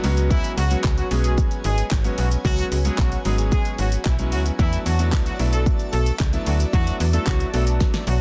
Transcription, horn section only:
0.30 0.51 E3 medium
0.30 0.51 E4 loud
0.57 0.78 F#3 medium
0.57 0.78 F#4 medium
0.97 1.08 F#3 medium
0.97 1.08 F#4 medium
1.24 1.35 G#3 medium
1.24 1.35 G#4 medium
1.64 1.85 G#3 medium
1.64 1.85 G#4 medium
2.18 2.29 F#3 medium
2.18 2.28 F#4 medium
2.45 2.66 F#3 medium
2.45 2.65 F#4 loud
2.85 2.96 G#3 medium
2.85 2.95 G#4 medium
2.98 3.19 F#3 medium
2.98 3.19 F#4 medium
3.25 3.36 G#3 medium
3.25 3.35 G#4 medium
3.52 3.73 G#3 medium
3.52 3.72 G#4 medium
3.79 3.89 F#3 medium
3.79 3.89 F#4 medium
4.05 4.16 E3 medium
4.05 4.16 E4 medium
4.32 4.43 F#3 medium
4.32 4.42 F#4 medium
4.59 4.80 E3 medium
4.59 4.79 E4 loud
4.86 5.07 F#3 medium
4.86 5.06 F#4 medium
5.26 5.37 F#3 medium
5.26 5.36 F#4 medium
5.53 5.63 A3 medium
5.53 5.63 A4 medium
5.93 6.14 A3 medium
5.93 6.13 A4 medium
6.47 6.57 F#3 medium
6.47 6.57 F#4 medium
6.73 6.94 F#3 medium
6.73 6.94 F#4 loud
7.13 7.24 A3 medium
7.13 7.24 A4 medium
7.27 7.48 F#3 medium
7.27 7.47 F#4 medium
7.54 7.65 A3 medium
7.54 7.64 A4 medium
8.07 8.18 F#3 medium
8.07 8.18 F#4 medium

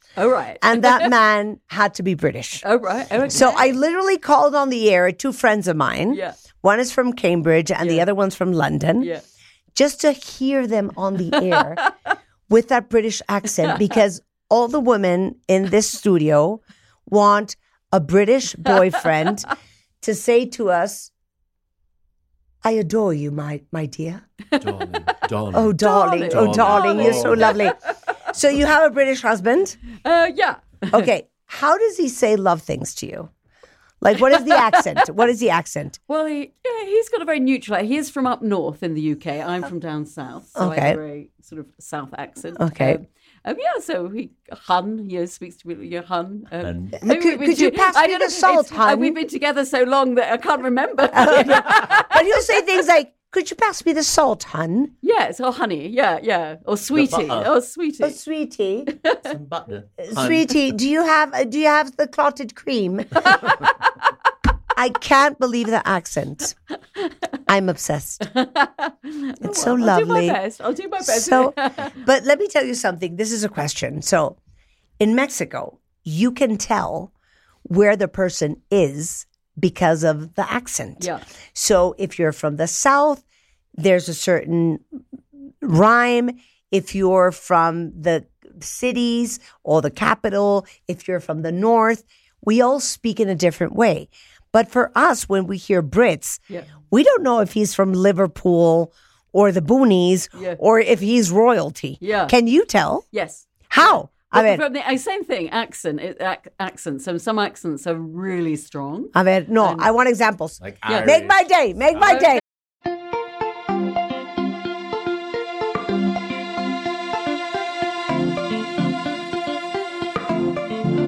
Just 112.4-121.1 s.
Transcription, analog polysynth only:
113.68 113.88 G3 medium
113.68 113.88 C4 medium
113.68 113.88 F4 medium
114.37 114.49 G3 medium
114.37 114.50 C4 medium
114.37 114.50 F4 medium
115.88 116.08 G3 medium
115.88 116.08 C4 medium
115.88 116.08 F4 medium
116.57 116.70 G3 medium
116.57 116.70 C4 medium
116.57 116.70 F4 medium
118.09 118.28 D3 medium
118.09 118.28 F3 medium
118.09 118.29 A3 medium
118.09 118.29 C4 medium
118.09 118.29 F4 medium
118.78 118.90 D3 medium
118.78 118.90 F3 medium
118.78 118.90 A3 medium
118.78 118.90 C4 medium
118.78 118.90 F4 medium
120.29 120.48 D3 medium
120.29 120.49 F3 medium
120.29 120.49 A3 medium
120.29 120.49 C4 medium
120.29 120.49 F4 medium
120.84 120.96 D3 medium
120.84 120.96 F3 medium
120.84 120.96 A3 medium
120.84 120.96 C4 medium
120.84 120.96 F4 loud
120.97 121.08 D3 medium
120.97 121.08 F3 medium
120.97 121.08 A3 medium
120.97 121.08 C4 medium
120.97 121.08 F4 medium

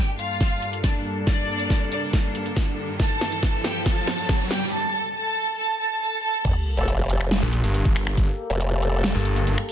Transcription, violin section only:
0.00 0.10 G4 medium
0.00 0.10 G5 medium
0.19 0.75 F4 medium
0.19 0.75 F5 medium
0.84 1.16 D4 medium
0.84 0.92 D5 medium
1.27 1.83 D4 medium
1.27 1.83 D5 loud
1.92 2.24 D4 medium
1.92 2.00 D5 medium
3.00 3.56 A4 medium
3.00 3.56 A5 medium
3.64 3.84 G4 medium
3.64 3.84 G5 medium
3.86 4.42 A4 medium
3.86 4.42 A5 loud
4.51 4.71 G4 medium
4.51 4.71 G5 medium
4.72 5.14 A4 medium
4.72 5.14 A5 loud
5.15 5.57 A4 medium
5.15 5.57 A5 loud
5.58 5.78 A4 medium
5.58 5.78 A5 loud
5.80 6.00 A4 medium
5.80 6.00 A5 loud
6.02 6.22 A4 medium
6.02 6.22 A5 loud
6.23 6.43 A4 medium
6.23 6.43 A5 loud

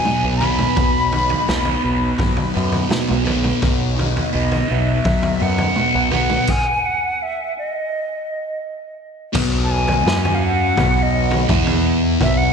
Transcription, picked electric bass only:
0.24 0.65 B1 medium
0.78 1.33 B1 medium
1.49 1.76 B1 medium
1.85 2.12 B1 medium
2.57 2.84 F#2 medium
3.10 3.52 B1 medium
3.63 4.19 B1 medium
4.34 4.62 B1 medium
4.71 4.99 B1 medium
5.41 5.69 F#2 medium
5.95 6.37 B1 medium
9.35 10.02 B1 medium
10.06 10.73 F#2 medium
10.78 11.45 B1 medium
11.50 12.16 E2 loud
12.21 12.53 B1 medium

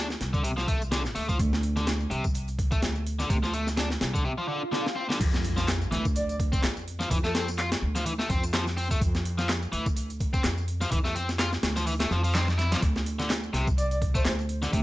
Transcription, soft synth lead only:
6.16 6.24 D5 medium
6.29 6.36 D5 medium
7.24 7.31 A4 medium
7.35 7.43 A4 medium
13.77 13.86 D5 medium
13.91 13.98 D5 medium
14.15 14.22 C5 medium
14.25 14.34 C5 medium

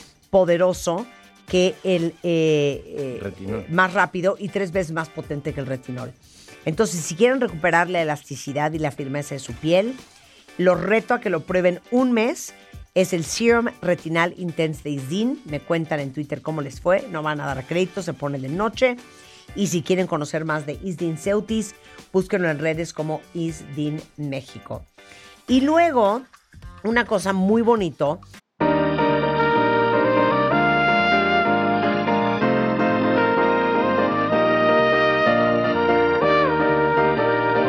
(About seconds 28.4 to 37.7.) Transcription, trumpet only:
29.38 30.06 A#4 medium
30.04 30.33 C5 medium
30.31 30.53 D5 medium
30.51 32.21 F5 loud
33.16 33.84 A#4 medium
33.82 34.09 C5 medium
34.09 34.31 D5 medium
34.29 35.73 D#5 loud
35.74 36.23 A#4 medium
36.21 36.51 D5 loud
36.49 37.17 A#4 medium
37.17 37.61 A#4 medium
37.65 37.68 C5 medium

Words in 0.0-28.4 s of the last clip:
poderoso que el eh, eh, más rápido y tres veces más potente que el retinol. Entonces, si quieren recuperar la elasticidad y la firmeza de su piel, los reto a que lo prueben un mes. Es el Serum Retinal Intense Days Din. Me cuentan en Twitter cómo les fue. No van a dar crédito, se pone de noche. Y si quieren conocer más de Isdin Ceutis, búsquenlo en redes como Isdin México. Y luego, una cosa muy bonito